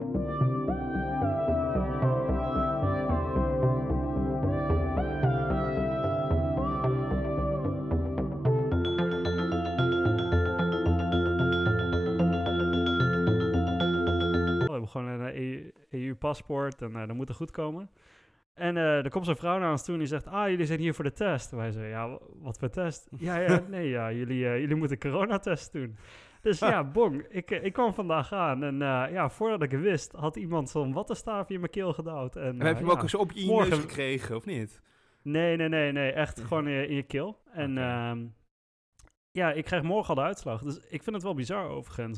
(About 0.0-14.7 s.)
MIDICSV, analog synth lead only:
0, 0, Header, 1, 2, 480
1, 0, Start_track
1, 0, Key_signature, -1, "major"
1, 0, Tempo, 535714
1, 129, Time_signature, 4, 2, 24, 8
1, 13152, End_track
2, 0, Start_track
2, 0, Title_t, "Analog synth lead"
2, 0, Program_c, 0, 81
2, 128, Note_on_c, 0, 74, 103
2, 609, Note_on_c, 0, 79, 113
2, 622, Note_off_c, 0, 74, 0
2, 1089, Note_on_c, 0, 76, 112
2, 1103, Note_off_c, 0, 79, 0
2, 1570, Note_on_c, 0, 74, 102
2, 1583, Note_off_c, 0, 76, 0
2, 1811, Note_on_c, 0, 72, 90
2, 1824, Note_off_c, 0, 74, 0
2, 2044, Note_off_c, 0, 72, 0
2, 2050, Note_on_c, 0, 76, 104
2, 2496, Note_off_c, 0, 76, 0
2, 2529, Note_on_c, 0, 74, 96
2, 2771, Note_on_c, 0, 72, 88
2, 2784, Note_off_c, 0, 74, 0
2, 3730, Note_off_c, 0, 72, 0
2, 3969, Note_on_c, 0, 74, 100
2, 4448, Note_on_c, 0, 79, 108
2, 4461, Note_off_c, 0, 74, 0
2, 4688, Note_on_c, 0, 77, 105
2, 4702, Note_off_c, 0, 79, 0
2, 4922, Note_off_c, 0, 77, 0
2, 4927, Note_on_c, 0, 76, 110
2, 5852, Note_off_c, 0, 76, 0
2, 5887, Note_on_c, 0, 74, 102
2, 6819, Note_off_c, 0, 74, 0
2, 6819, Note_on_c, 0, 72, 102
2, 7292, Note_off_c, 0, 72, 0
2, 7571, Note_on_c, 0, 69, 109
2, 7793, Note_off_c, 0, 69, 0
2, 13152, End_track
0, 0, End_of_file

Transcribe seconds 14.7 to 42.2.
We hebben gewoon een EU-paspoort e en uh, dat moet er goed komen. En uh, er komt zo'n vrouw naar ons toe en die zegt, ah, jullie zijn hier voor de test. En wij zeggen, ja, wat voor test? ja, ja, nee, ja, jullie, jullie moeten coronatest doen. Dus ja, bong, ik, ik kwam vandaag aan en ja, voordat ik het wist, had iemand zo'n wattenstaafje in mijn keel gedouwd. En, en heb je hem ja, ook eens op je morgen... gekregen, of niet? Nee, nee, nee, nee, echt gewoon in, in je keel. En okay. Ja, ik krijg morgen al de uitslag. Dus ik vind het wel bizar overigens.